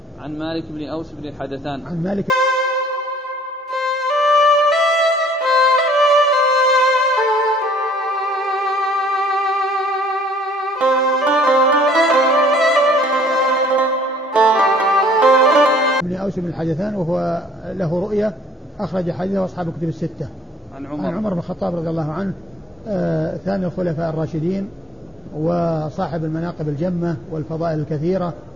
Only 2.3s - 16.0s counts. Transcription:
2.30 3.27 C5 medium
3.69 4.12 C5 medium
4.10 4.73 D5 medium
4.71 5.29 E5 medium
5.42 5.79 C5 medium
5.78 5.89 E5 medium
5.88 6.34 D5 loud
6.32 7.18 C5 medium
7.17 7.63 A4 medium
7.62 10.77 G4 medium
10.77 11.23 C4 soft
10.77 11.22 C5 medium
11.21 11.45 D5 medium
11.27 11.47 D4 medium
11.43 11.69 C4 medium
11.43 11.67 C5 medium
11.66 11.89 D5 medium
11.72 11.93 D4 medium
11.88 12.11 E5 medium
11.95 12.13 E4 medium
12.10 12.99 C4 medium
12.10 12.31 C5 medium
12.30 12.54 D5 medium
12.53 12.77 E5 medium
12.76 13.00 D5 medium
12.98 13.90 C5 medium
13.03 13.11 C4 medium
13.12 13.19 C4 soft
13.20 13.25 C4 soft
13.27 13.34 C4 soft
13.36 13.40 C4 soft
13.41 13.47 C4 soft
13.48 13.55 C4 soft
13.57 13.63 C4 soft
13.64 13.69 C4 soft
13.70 13.77 C4 soft
13.78 13.85 C4 soft
14.34 14.57 A3 medium
14.34 14.55 A4 medium
14.56 14.79 G3 medium
14.56 14.77 G4 medium
14.79 15.20 G3 medium
14.79 15.04 G4 medium
15.02 15.24 A4 medium
15.22 15.50 C4 medium
15.22 15.47 C5 medium
15.45 15.52 D5 medium
15.50 15.55 E4 medium
15.50 15.56 C5 medium
15.50 15.65 D5 medium
15.55 15.65 D4 medium
15.64 16.01 C4 medium
15.64 16.01 C5 loud

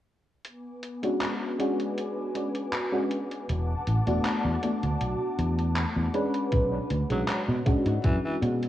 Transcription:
0.45 3.46 B3 medium
0.45 3.46 B4 medium
0.45 3.46 G#5 medium
0.45 3.46 D6 medium
0.45 closed hi-hat medium
0.83 closed hi-hat medium
1.03 1.55 G#3 medium
1.03 1.55 C#4 medium
1.03 1.55 D4 medium
1.03 1.55 F#4 medium
1.03 closed hi-hat medium
1.21 clap loud
1.21 closed hi-hat medium
1.59 2.30 G#3 medium
1.59 2.31 C#4 medium
1.59 2.31 D4 medium
1.59 2.31 F#4 loud
1.59 closed hi-hat medium
1.79 closed hi-hat medium
1.97 closed hi-hat medium
2.34 2.88 G#3 medium
2.34 2.88 C#4 medium
2.34 2.88 D4 medium
2.34 2.89 F#4 medium
2.34 closed hi-hat medium
2.55 closed hi-hat medium
2.73 clap loud
2.73 closed hi-hat medium
2.92 3.07 G#3 medium
2.92 3.07 C#4 medium
2.92 3.08 D4 medium
2.92 3.08 F#4 loud
3.11 closed hi-hat medium
3.31 closed hi-hat medium
3.49 3.73 E1 medium
3.49 6.50 F#5 medium
3.49 6.50 A5 medium
3.49 6.50 D6 medium
3.49 closed hi-hat medium
3.87 3.99 A1 medium
3.87 closed hi-hat medium
4.06 4.18 E1 medium
4.06 4.58 A3 medium
4.06 4.58 B3 medium
4.06 4.59 D4 medium
4.06 4.59 F#4 loud
4.06 closed hi-hat medium
4.25 clap loud
4.25 closed hi-hat medium
4.44 4.56 E2 medium
4.61 6.09 A3 medium
4.61 6.10 B3 medium
4.61 6.10 D4 medium
4.61 6.11 F#4 medium
4.61 closed hi-hat medium
4.83 4.94 D2 medium
4.83 closed hi-hat medium
5.00 5.13 B1 medium
5.00 closed hi-hat medium
5.38 5.84 E2 loud
5.38 closed hi-hat medium
5.59 closed hi-hat medium
5.76 clap loud
5.76 closed hi-hat medium
5.96 6.08 E2 loud
6.14 6.90 G#3 medium
6.14 6.91 C#4 medium
6.14 6.91 D4 medium
6.14 6.91 B4 loud
6.14 closed hi-hat medium
6.34 closed hi-hat medium
6.52 6.77 B1 medium
6.52 kick loud
6.52 closed hi-hat medium
6.90 7.03 D2 medium
6.90 closed hi-hat medium
7.10 7.22 B1 medium
7.10 7.23 F#3 medium
7.10 7.62 G#3 medium
7.10 7.62 C#4 medium
7.10 7.63 D4 medium
7.10 7.63 F#4 medium
7.10 closed hi-hat medium
7.28 7.41 F#3 medium
7.28 clap loud
7.28 closed hi-hat medium
7.48 7.60 B2 medium
7.66 8.38 G#3 loud
7.66 8.38 C#4 medium
7.66 8.38 D4 medium
7.66 8.39 F#4 loud
7.66 kick loud
7.66 closed hi-hat medium
7.86 7.97 G#2 medium
7.86 closed hi-hat medium
8.04 8.17 F#2 medium
8.04 8.17 E3 medium
8.04 kick loud
8.04 closed hi-hat medium
8.25 8.36 E3 medium
8.42 8.68 B2 loud
8.42 8.68 G#3 medium
8.42 8.68 C#4 medium
8.42 8.68 D4 medium
8.42 8.68 F#4 medium
8.42 closed hi-hat medium
8.63 closed hi-hat medium

